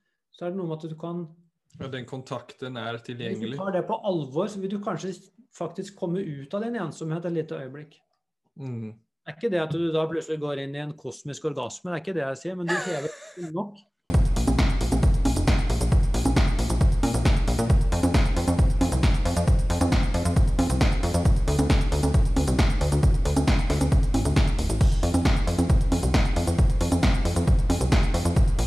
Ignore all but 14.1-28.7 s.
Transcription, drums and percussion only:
14.14 kick, closed hi-hat, shaker
14.25 closed hi-hat, shaker
14.36 open hi-hat
14.47 closed hi-hat, high conga, shaker
14.59 kick, snare, closed hi-hat, shaker
14.70 closed hi-hat, shaker
14.81 open hi-hat
14.92 closed hi-hat, high conga, shaker
15.03 kick, closed hi-hat, shaker
15.14 closed hi-hat, shaker
15.25 open hi-hat, high conga
15.36 closed hi-hat, shaker
15.48 kick, snare, closed hi-hat, shaker
15.59 closed hi-hat, shaker
15.70 open hi-hat
15.81 closed hi-hat, shaker
15.92 kick, closed hi-hat, shaker
16.03 closed hi-hat, shaker
16.14 open hi-hat
16.25 closed hi-hat, high conga, shaker
16.36 kick, snare, closed hi-hat, shaker
16.48 closed hi-hat, shaker
16.59 open hi-hat
16.70 closed hi-hat, shaker
16.81 kick, closed hi-hat, shaker
16.92 closed hi-hat, shaker
17.03 open hi-hat, high conga
17.14 closed hi-hat, shaker
17.25 kick, snare, closed hi-hat, shaker
17.37 closed hi-hat, shaker
17.48 open hi-hat
17.59 closed hi-hat, shaker
17.70 kick, closed hi-hat, shaker
17.81 closed hi-hat, shaker
17.92 open hi-hat
18.03 closed hi-hat, high conga, shaker
18.14 kick, snare, closed hi-hat, shaker
18.25 closed hi-hat, shaker
18.37 open hi-hat
18.48 closed hi-hat, high conga, shaker
18.59 kick, closed hi-hat, shaker
18.70 closed hi-hat, shaker
18.81 open hi-hat, high conga
18.92 closed hi-hat, shaker
19.03 kick, snare, closed hi-hat, shaker
19.14 closed hi-hat, shaker
19.25 open hi-hat
19.37 closed hi-hat, shaker
19.48 kick, closed hi-hat, shaker
19.59 closed hi-hat, shaker
19.70 open hi-hat
19.81 closed hi-hat, high conga, shaker
19.92 kick, snare, closed hi-hat, shaker
20.03 closed hi-hat, shaker
20.14 open hi-hat
20.25 closed hi-hat, shaker
20.36 kick, closed hi-hat, shaker
20.48 closed hi-hat, shaker
20.59 open hi-hat, high conga
20.70 closed hi-hat, shaker
20.81 kick, snare, closed hi-hat, shaker
20.92 closed hi-hat, shaker
21.03 open hi-hat
21.14 closed hi-hat, shaker
21.25 kick, closed hi-hat, shaker
21.36 closed hi-hat, shaker
21.48 open hi-hat
21.59 closed hi-hat, high conga, shaker
21.70 kick, snare, closed hi-hat, shaker
21.81 closed hi-hat, shaker
21.92 open hi-hat
22.03 closed hi-hat, high conga, shaker
22.14 kick, closed hi-hat, shaker
22.25 closed hi-hat, shaker
22.36 open hi-hat, high conga
22.48 closed hi-hat, shaker
22.59 kick, snare, closed hi-hat, shaker
22.70 closed hi-hat, shaker
22.81 open hi-hat
22.92 closed hi-hat, shaker
23.03 kick, closed hi-hat, shaker
23.14 closed hi-hat, shaker
23.25 open hi-hat
23.37 closed hi-hat, high conga, shaker
23.48 kick, snare, closed hi-hat, shaker
23.59 closed hi-hat, shaker
23.70 snare, open hi-hat
23.81 closed hi-hat, high conga, shaker
23.92 kick, closed hi-hat, shaker
24.03 closed hi-hat, shaker
24.14 open hi-hat, high conga
24.25 closed hi-hat, shaker
24.36 kick, snare, closed hi-hat, shaker
24.48 closed hi-hat, shaker
24.59 open hi-hat
24.70 closed hi-hat, shaker
24.81 kick, closed hi-hat, crash, shaker
24.92 closed hi-hat, shaker
25.03 open hi-hat
25.14 closed hi-hat, high conga, shaker
25.25 kick, snare, closed hi-hat, shaker
25.36 closed hi-hat, shaker
25.47 open hi-hat
25.59 closed hi-hat, high conga, shaker
25.70 kick, closed hi-hat, shaker
25.81 closed hi-hat, shaker
25.92 open hi-hat, high conga
26.03 closed hi-hat, shaker
26.14 kick, snare, closed hi-hat, shaker
26.25 closed hi-hat, shaker
26.36 open hi-hat
26.47 closed hi-hat, shaker
26.59 kick, closed hi-hat, shaker
26.70 closed hi-hat, shaker
26.81 open hi-hat
26.92 closed hi-hat, high conga, shaker
27.03 kick, snare, closed hi-hat, shaker
27.14 closed hi-hat, shaker
27.25 open hi-hat
27.36 closed hi-hat, shaker
27.48 kick, closed hi-hat, shaker
27.59 closed hi-hat, shaker
27.70 open hi-hat, high conga
27.81 closed hi-hat, shaker
27.92 kick, snare, closed hi-hat, shaker
28.03 closed hi-hat, shaker
28.14 open hi-hat
28.25 closed hi-hat, shaker
28.36 kick, closed hi-hat, shaker
28.48 closed hi-hat, shaker
28.59 open hi-hat

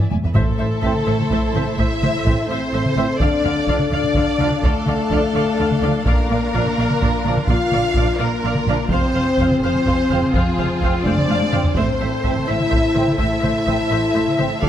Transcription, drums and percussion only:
0.11 taiko high
0.24 taiko low
0.35 taiko
0.83 taiko
0.96 taiko mid
1.20 taiko mid
1.31 taiko
1.55 taiko mid
1.67 taiko mid
1.79 taiko
2.03 taiko mid
2.26 taiko
2.86 taiko mid
2.96 taiko mid
3.20 taiko
3.68 taiko
3.79 taiko mid
4.04 taiko mid
4.14 taiko
4.38 taiko mid
4.50 taiko mid
4.63 taiko
4.86 taiko mid
5.10 taiko
5.71 taiko mid
5.82 taiko mid
6.06 taiko
6.54 taiko
6.66 taiko mid
6.90 taiko mid
7.01 taiko
7.25 taiko mid
7.37 taiko mid
7.47 taiko
7.71 taiko mid
7.95 taiko
8.55 taiko mid
8.66 taiko mid
8.89 taiko
9.37 taiko
9.50 taiko mid
9.74 taiko mid
9.85 taiko
10.10 taiko mid
10.22 taiko mid
10.34 taiko
10.58 taiko mid
10.82 taiko
11.06 taiko high
11.17 taiko mid
11.29 taiko high
11.41 taiko high
11.53 taiko mid
11.65 taiko low
11.76 taiko
12.24 taiko
12.37 taiko mid
12.60 taiko mid
12.72 taiko
12.96 taiko mid
13.08 taiko mid
13.19 taiko
13.43 taiko mid
13.68 taiko
14.27 taiko mid
14.39 taiko mid
14.63 taiko

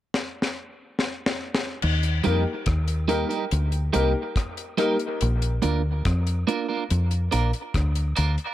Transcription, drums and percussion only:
0.14 snare
0.42 snare
0.99 snare
1.26 snare
1.54 snare
1.82 crash
2.03 closed hi-hat
2.24 closed hi-hat
2.66 kick, cross-stick, closed hi-hat
2.88 closed hi-hat
3.09 closed hi-hat
3.31 closed hi-hat
3.51 closed hi-hat
3.72 closed hi-hat
3.94 closed hi-hat
4.36 kick, cross-stick, closed hi-hat
4.57 closed hi-hat
4.78 cross-stick, closed hi-hat
4.99 closed hi-hat
5.21 closed hi-hat
5.42 closed hi-hat
5.62 closed hi-hat
6.05 kick, cross-stick, closed hi-hat
6.27 closed hi-hat
6.48 closed hi-hat
6.90 closed hi-hat
7.11 closed hi-hat
7.32 closed hi-hat
7.53 closed hi-hat
7.74 kick, cross-stick, closed hi-hat
7.95 closed hi-hat
8.16 closed hi-hat
8.38 closed hi-hat

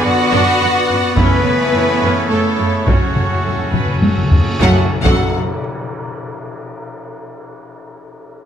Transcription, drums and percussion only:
1.16 taiko
1.45 taiko mid
2.87 taiko
3.16 taiko mid
3.74 taiko low-mid
4.02 taiko high
4.31 taiko low
4.60 taiko, tam-tam
5.05 taiko, tam-tam

